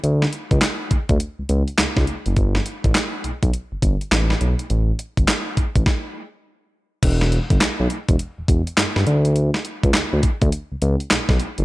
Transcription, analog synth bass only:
X:1
M:4/4
L:1/16
Q:"Swing 16ths" 1/4=103
K:D
V:1 name="Analog synth bass" clef=bass
D,,2 z C,, z2 D,, D,, z C,, C,, z C,, C,, z F,,, | G,,,2 z A,,, z2 B,,, B,,, z G,,, G,,, z A,,,2 B,,, z | A,,,2 z G,,, z2 A,,, A,,, z8 | E,,,3 G,,, B,,, B,,, z E,,, z E,,, E,,, z G,,, G,,, D,,2- |
D,,2 z C,, D,, D,, z D,, z C,, C,, z B,,, B,,, z F,,, |]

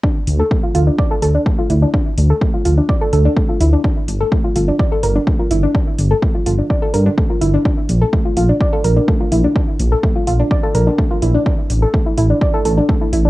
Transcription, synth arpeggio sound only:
X:1
M:4/4
L:1/16
Q:1/4=126
K:Dm
V:1 name="Synth arpeggio sound"
D z2 A A, F F D d A A D A, F E D | D z2 A A, F F D d A A D A, F E D | D z2 A A, F F D d A B D A, F E D | D z2 A A, F F D d A B D A, F E D |
D z2 A A, F F D d A B D A, F E D | D z2 A A, F F D d A B D A, F E D | D z2 A A, E E D d A A D A, E E D |]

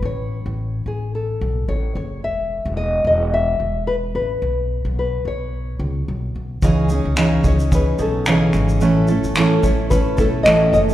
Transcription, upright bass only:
X:1
M:4/4
L:1/16
Q:"Swing 16ths" 1/4=109
K:Alyd
V:1 name="Upright bass" clef=bass
A,,,3 A,,,3 A,,,4 B,,,2 A,,,2 F,,,2 | E,,,3 E,,,3 E,,,4 E,,,4 A,,,2 | B,,,3 B,,,3 B,,,4 C,,2 B,,,2 B,,,2 | C,,3 C,,3 C,,4 B,,,4 G,,,2 |
A,,,3 A,,,3 A,,,4 B,,,2 A,,,2 F,,,2 |]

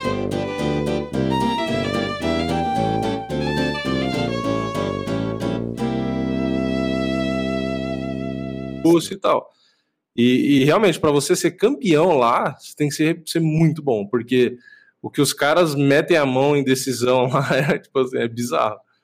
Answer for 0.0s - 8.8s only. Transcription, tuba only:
X:1
M:4/4
L:1/8
Q:"Swing" 1/4=214
K:Cmix
V:1 name="Tuba" clef=bass
G,,,4 D,,4 | C,,4 G,,,4 | E,,4 A,,,4 | D,,4 C,,2 B,,,2 |
A,,,2 G,,,2 A,,,2 B,,,2 | C,,8- | C,,8 |]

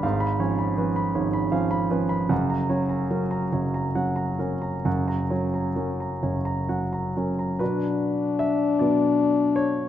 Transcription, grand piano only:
X:1
M:6/8
L:1/16
Q:3/8=50
K:F#phr
V:1 name="Grand piano"
^e b c b B b c b e b B b | f ^a c a ^A a c a f a A a | f ^a c a ^A a c a f a A a | [DFB]4 e2 [FBd]4 c2 |]
V:2 name="Grand piano" clef=bass
[^G,,,^G,,]2 [^E,C]2 [E,C]2 [G,,,G,,]2 [E,C]2 [E,C]2 | [F,,,F,,]2 [F,C]2 [F,C]2 [F,,,F,,]2 [F,C]2 [F,C]2 | [F,,,F,,]2 [F,C]2 [F,C]2 [F,,,F,,]2 [F,C]2 [F,C]2 | [B,,F,B,]6 [B,,F,B,D]6 |]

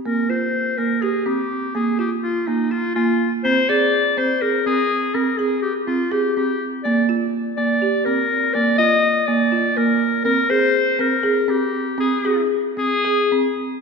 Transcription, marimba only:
X:1
M:7/8
L:1/8
Q:1/4=123
K:Ablyd
V:1 name="Marimba"
B, F2 B, G C2 | B, F2 B, F B,2 | C A2 C A C2 | C A2 C A C2 |
B, F2 B, G C2 | B, F2 B, F B,2 | C A2 C A C2 | C A2 C A C2 |]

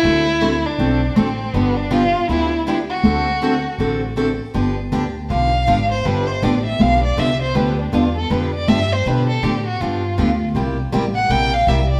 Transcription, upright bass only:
X:1
M:4/4
L:1/8
Q:"Swing" 1/4=160
K:Gmix
V:1 name="Upright bass" clef=bass
D,,4 B,,,2 A,,,2 | G,,,4 D,,4 | D,,4 A,,,4 | G,,,2 D,,2 B,,,2 _A,,,2 |
G,,,2 A,,,2 B,,,2 C,,2 | D,,2 E,,2 F,,2 G,,2 | B,,2 A,,2 G,,2 D,,2 | C,,2 A,,,2 _B,,,2 C,,2 |]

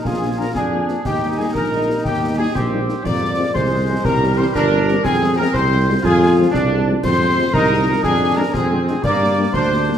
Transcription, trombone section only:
X:1
M:6/8
L:1/8
Q:3/8=120
K:Fdor
V:1 name="Trombone section"
F3 D3 | E6- | E3 C3 | B,3 A,3 |
G,3 D3 | C6 | F3 D3 | C3 E3 |
D3 C3 | B,3 D3 |]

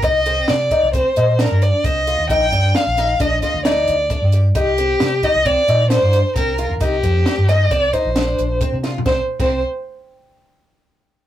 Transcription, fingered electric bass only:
X:1
M:5/4
L:1/16
Q:1/4=133
K:Cm
V:1 name="Fingered electric bass" clef=bass
C,,4 C,2 z C,,2 z B,,3 G,,2 z C,,3 E,, | B,,,2 G,,2 z B,,,3 B,,,2 z D,,3 D,,2 z G,,3 | C,,4 C,2 z C,,2 z B,,3 G,,2 z C,,3 E,, | C,,2 F,,2 z G,,3 C,,2 z B,,,3 B,,,2 z C,3 |
C,, z2 C,,2 z12 z3 |]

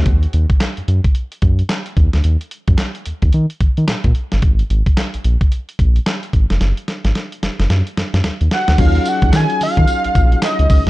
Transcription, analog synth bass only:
X:1
M:4/4
L:1/16
Q:"Swing 16ths" 1/4=110
K:Ebm
V:1 name="Analog synth bass" clef=bass
E,,2 E,, z2 G,, G,, z3 G,,2 z2 E,, =D,, | E,, z2 G,, z2 E,, E,, E, z E, E, B,, B,, z =G,,, | A,,,2 A,,, z2 B,,, B,,, z3 B,,,2 z2 A,,, F,,, | G,,, z2 A,,, z2 G,,, G,,, G,, z G,, G,, E,, E,, z =D,, |
E,,2 z E,, E, z E, E, z B,,, B,,,2 z D,, D,, =D,, |]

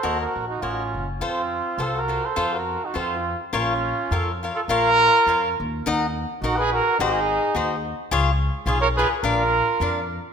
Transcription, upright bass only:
X:1
M:2/4
L:1/8
Q:"Swing" 1/4=104
K:Bbm
V:1 name="Upright bass" clef=bass
E,, B,,, =A,,, G,,, | F,,2 C,,2 | F,,2 F,,2 | B,,,2 F,,2 |
B,,,2 F,, E,, | [K:Ebm] E,,2 B,,,2 | A,,,2 E,,2 | D,,2 C,,2 |
B,,,2 F,,2 |]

